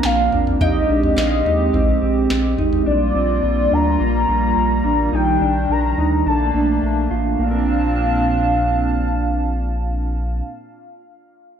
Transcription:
Already playing: clean electric guitar A#3, analog synth pad A#3 C4 D4
0.03 analog synth bass A#1, soft synth lead F5, snare
0.32 analog synth bass A1, clean electric guitar D4, floor tom
0.47 floor tom
0.60 analog synth bass A#1, analog synth pad G#3 C4 G4, clean electric guitar D#4, soft synth lead D#5, qanun G5, kick, floor tom
0.89 analog synth bass A#1, clean electric guitar D4
1.03 floor tom
1.16 analog synth bass A#1, soft synth lead D#5, qanun F5, snare
1.45 analog synth bass D#2, clean electric guitar D#4, floor tom
1.74 analog synth bass A#1, clean electric guitar C4, kick, floor tom
2.02 analog synth bass A#1, clean electric guitar C4
2.30 analog synth bass A#1, snare
2.58 analog synth bass G#1, clean electric guitar D#4, floor tom
2.73 floor tom
2.86 analog synth bass A#1, analog synth pad G3 A#3 F4, clean electric guitar D4, soft synth lead D5
3.15 analog synth bass A#1, clean electric guitar C4
3.43 analog synth bass A#1
3.71 analog synth bass D2, clean electric guitar D4, soft synth lead A#5
4.00 analog synth bass A#1, clean electric guitar A#3
4.28 analog synth bass A#1, clean electric guitar A#3
4.57 analog synth bass A#1
4.84 analog synth bass A1, clean electric guitar D4
5.13 analog synth bass A#1, analog synth pad D#3 D4, clean electric guitar D#4, soft synth lead G5
5.41 analog synth bass A#1, clean electric guitar D4
5.69 analog synth bass A#1, soft synth lead A#5
5.98 analog synth bass D2, clean electric guitar D#4
6.26 analog synth bass A#1, analog synth pad A3 A#3 D4, clean electric guitar D4, soft synth lead A5
6.54 analog synth bass A#1, clean electric guitar D4
6.83 analog synth bass A#1
7.11 analog synth bass A1, clean electric guitar F4
7.39 analog synth bass A#1, analog synth pad A#2 A#3 C4 D4 A5, clean electric guitar A#3, soft synth lead F5
7.43 clean electric guitar D4 F4
7.51 clean electric guitar A#4

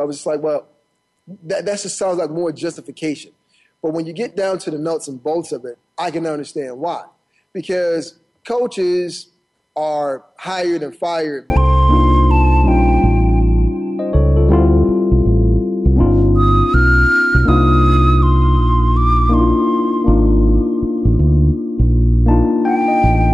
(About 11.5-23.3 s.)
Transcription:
Already playing: tine electric piano A4 C5
11.55 fingered electric bass C2, flute C6
11.89 tine electric piano A#3 D4 D#4
11.93 tine electric piano F4
12.31 flute A5
12.63 fingered electric bass A#1, tine electric piano G3 C#4 D#4
12.68 tine electric piano F4, flute G5
13.03 fingered electric bass A1
13.99 tine electric piano C5 D#5
14.13 fingered electric bass C#2, tine electric piano A4 C#5
14.37 tine electric piano F4 A4
14.49 fingered electric bass D2, tine electric piano G3 C4 E4
14.53 tine electric piano F4
14.88 muted fingered electric bass stroke
15.11 fingered electric bass B1
15.25 fingered electric bass A1
15.85 fingered electric bass C2
15.96 fingered electric bass G1, tine electric piano B3 C#4 D#4
16.00 tine electric piano F4
16.37 flute D#6
16.74 fingered electric bass B1, flute F6
17.34 fingered electric bass B1
17.45 fingered electric bass C2, tine electric piano A#3 D4 D#4 F4, flute D#6
18.23 flute C6
18.59 fingered electric bass A#1
18.97 flute D6
19.29 tine electric piano A#3 D4 D#4
19.34 tine electric piano E4, flute C6
19.41 tine electric piano F4
20.04 fingered electric bass G#1, tine electric piano A#3 D4 D#4
20.09 tine electric piano F4
20.82 muted fingered electric bass stroke
21.05 fingered electric bass A1
21.19 fingered electric bass D2
21.79 fingered electric bass A#1
22.26 tine electric piano A#3 D4 D#4 A5
22.31 tine electric piano F4
22.65 tine electric piano G5, flute G5
22.88 tine electric piano D#5
23.04 fingered electric bass A1

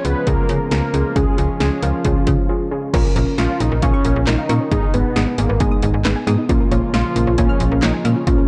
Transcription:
Already playing: analog synth pad C#3 F3 G#3 B3 F4
0.05 fm bass C#2, synth pluck C#4 F4 G#4, analog synth lead B4, closed hi-hat
0.27 fm bass C#2, synth pluck C#4 F4 G#4, analog synth lead A#4, kick, closed hi-hat
0.49 fm bass C#3, synth pluck C#4 F4 G#4, closed hi-hat
0.71 fm bass C#2, synth pluck C#4 F4 G#4, analog synth lead A#4, snare, closed hi-hat
0.94 fm bass C#2, synth pluck C#4 F4 G#4, closed hi-hat
1.16 fm bass C#2, synth pluck C#4 F4 G#4, analog synth pad C#4, analog synth lead G#4, kick, closed hi-hat
1.38 fm bass C#2, synth pluck C#4 F4 G#4, closed hi-hat
1.60 fm bass C#2, synth pluck C#4 F4 G#4, analog synth lead G#4, snare, closed hi-hat
1.82 fm bass C#2, synth pluck C#4 F4 A#4, analog synth lead F4, closed hi-hat
2.05 fm bass C#2, synth pluck C#4 F4 G#4, kick, closed hi-hat
2.27 fm bass C#3, synth pluck C#4 F4 G#4, kick, closed hi-hat
2.49 synth pluck C#4 F4 G#4
2.71 synth pluck C#4 F4 G#4
2.94 fm bass A#1, synth pluck C#4 F4 A#4, synth arpeggio sound C#4, kick, closed hi-hat, crash
3.05 synth arpeggio sound G#4
3.16 fm bass A#1, synth pluck C#4 F4 A#4, synth arpeggio sound A#4, closed hi-hat
3.38 fm bass A#1, synth pluck C#4 F4 A#4, analog synth lead F4, synth arpeggio sound C#6, snare, closed hi-hat
3.49 synth arpeggio sound C#4
3.60 fm bass A#1, synth pluck C#4 F4 A#4, analog synth lead D#4, synth arpeggio sound G#4, closed hi-hat
3.71 fm bass A#1, synth arpeggio sound A#4
3.82 fm bass A#1, synth pluck C#4 F4 C#5, analog synth lead C#4, synth arpeggio sound F5, kick, closed hi-hat
3.94 synth arpeggio sound C#6
4.05 fm bass A#1, synth arpeggio sound C#4, synth pluck C#4 F4 A#4, closed hi-hat
4.16 fm bass A#1, synth arpeggio sound G#4
4.27 fm bass A#1, synth pluck C#4 F4 A#4, analog synth lead D#4, synth arpeggio sound A#4, snare, clap, closed hi-hat
4.38 synth arpeggio sound F5
4.49 fm bass A#2, synth pluck C#4 F4 A#4, synth arpeggio sound C#6, closed hi-hat
4.60 synth arpeggio sound C#4
4.71 fm bass G#1, synth pluck B3 D#4 G#4, synth arpeggio sound D#4, analog synth lead D#4, kick, closed hi-hat
4.83 synth arpeggio sound G#4
4.94 fm bass G#1, synth pluck B3 D#4 G#4, analog synth lead B3, synth arpeggio sound B4, closed hi-hat
5.16 fm bass G#1, synth pluck B3 D#4 G#4, synth arpeggio sound D#6, snare, closed hi-hat
5.27 synth arpeggio sound D#4
5.38 fm bass G#1, analog synth lead A#3, synth pluck B3 D#4 G#4, synth arpeggio sound G#4, closed hi-hat
5.49 fm bass G#1, synth arpeggio sound B4
5.60 fm bass G#1, analog synth lead G#3, synth pluck B3 D#4 G#4, synth arpeggio sound G#5, kick, closed hi-hat
5.71 synth arpeggio sound D#6
5.82 fm bass G#1, synth pluck B3 D#4 G#4, synth arpeggio sound D#4, closed hi-hat
5.94 fm bass G#1, synth arpeggio sound G#4
6.05 fm bass G#1, synth pluck B3 D#4 G#4, synth arpeggio sound B4, snare, clap, closed hi-hat
6.16 synth arpeggio sound G#5
6.27 fm bass G#2, synth pluck B3 D#4 G#4, synth arpeggio sound D#6, closed hi-hat
6.38 synth arpeggio sound D#4
6.49 fm bass A#1, analog synth pad C#3 F3 G#3 A#3 F4, synth pluck A#3 C#4 F4, synth arpeggio sound F4, kick, closed hi-hat
6.60 synth arpeggio sound A#4
6.71 fm bass A#1, synth pluck A#3 C#4 F4, synth arpeggio sound C#5, closed hi-hat
6.94 fm bass A#1, synth pluck A#3 C#4 F4, analog synth lead F4, synth arpeggio sound F6, snare, closed hi-hat
7.05 synth arpeggio sound F4
7.16 fm bass A#1, synth pluck A#3 C#4 F4, synth arpeggio sound A#4, closed hi-hat
7.27 fm bass A#1, synth arpeggio sound C#5
7.38 fm bass A#1, synth pluck A#3 C#4 F4, analog synth lead C#4, synth arpeggio sound G#5, kick, closed hi-hat
7.49 synth arpeggio sound F6
7.60 fm bass A#1, synth pluck A#3 C#4 F4, synth arpeggio sound F4, closed hi-hat
7.71 fm bass A#1, synth arpeggio sound A#4
7.82 fm bass A#1, synth pluck A#3 C#4 F4, analog synth lead D#4, synth arpeggio sound C#5, snare, clap, closed hi-hat
7.94 synth arpeggio sound G#5
8.05 fm bass A#2, synth pluck A#3 C#4 F4, analog synth lead C#4, synth arpeggio sound F6, closed hi-hat
8.16 synth arpeggio sound F4
8.27 fm bass A#1, synth pluck A#3 C#4 F4, synth arpeggio sound F4, kick, closed hi-hat
8.38 synth arpeggio sound A#4

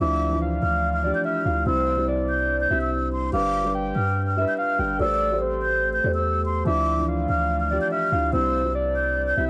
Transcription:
0.00 808-style bass D2, felt piano F3 D4 E4, glass harmonica A3 D4 D5, soft synth lead E5, flute D6
0.30 felt piano E3 F3 D4
0.42 soft synth lead F5
0.62 808-style bass D2, flute F6
0.93 flute F6
1.03 felt piano F3 D4 G4, soft synth lead D5
1.15 flute G6
1.25 soft synth lead E5, flute F6
1.44 808-style bass D2, felt piano F3 D4 E4, soft synth lead F5
1.65 808-style bass C2, felt piano C3 G3 E4, glass harmonica G3 C5, soft synth lead C5, flute E6
1.96 felt piano C3 G3 E4
2.08 soft synth lead D5
2.29 flute G6
2.61 flute G6
2.70 808-style bass C2, felt piano C3 G3 E4, soft synth lead E5
2.81 flute E6
3.13 flute C6
3.32 808-style bass G1, felt piano G3 D4 B4, glass harmonica D4 B4, soft synth lead F5, flute D6
3.64 felt piano G3 D4 B4
3.75 soft synth lead G5
3.96 808-style bass G2, flute F6
4.27 flute F6
4.36 felt piano G3 D4 B4, soft synth lead E5
4.48 flute G6
4.58 soft synth lead F5, flute F6
4.78 808-style bass G1, felt piano G3 D4 B4, soft synth lead G5
4.99 808-style bass A1, felt piano A3 G4 C5, glass harmonica A3 G4 C5, soft synth lead D5, flute E6
5.30 felt piano A3 G4 C5
5.42 soft synth lead C5
5.62 flute G6
5.93 flute G6
6.03 808-style bass E2, felt piano A3 G4 C5
6.14 flute E6
6.46 flute C6
6.65 808-style bass D2, felt piano F3 D4 E4, glass harmonica A3 D4 D5, soft synth lead E5, flute D6
6.96 felt piano E3 F3 D4
7.08 soft synth lead F5
7.29 808-style bass D2, flute F6
7.60 flute F6
7.70 felt piano F3 D4 G4, soft synth lead D5
7.81 flute G6
7.92 soft synth lead E5, flute F6
8.11 808-style bass D2, felt piano F3 D4 E4, soft synth lead F5
8.32 808-style bass C2, felt piano C3 G3 E4, glass harmonica G3 C5, soft synth lead C5, flute E6
8.63 felt piano C3 G3 E4
8.75 soft synth lead D5
8.96 flute G6
9.27 flute G6
9.36 808-style bass C2, felt piano C3 G3 E4, soft synth lead E5

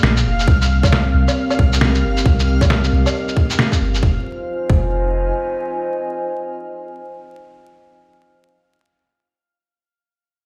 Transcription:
Already playing: analog synth pad A#3 F4 G#4 D5, synth texture F5
0.03 808-style bass A#1, snare
0.17 shaker
0.25 808-style bass F1
0.39 shaker
0.47 808-style bass C2, analog synth pad C4, kick
0.62 shaker
0.69 analog synth pad A#4
0.83 kick, low woodblock, shaker
0.92 analog synth pad G4, snare
1.14 808-style bass C2
1.28 low woodblock, shaker
1.50 low woodblock, shaker
1.59 808-style bass C2, kick
1.63 analog synth pad D#5
1.73 shaker
1.81 snare
1.95 shaker
2.04 808-style bass G1
2.17 shaker
2.26 808-style bass C2, kick
2.40 shaker
2.61 kick, low woodblock, shaker
2.70 snare
2.84 shaker
2.93 808-style bass C2
3.06 low woodblock, shaker
3.28 shaker
3.37 kick
3.50 shaker
3.59 snare
3.72 kick, shaker
3.81 808-style bass G1
3.95 shaker
4.03 808-style bass F1, analog synth pad F4, kick
4.11 analog synth pad C5
4.18 analog synth pad D#5
4.22 analog synth pad G#5
4.69 808-style bass F1, kick

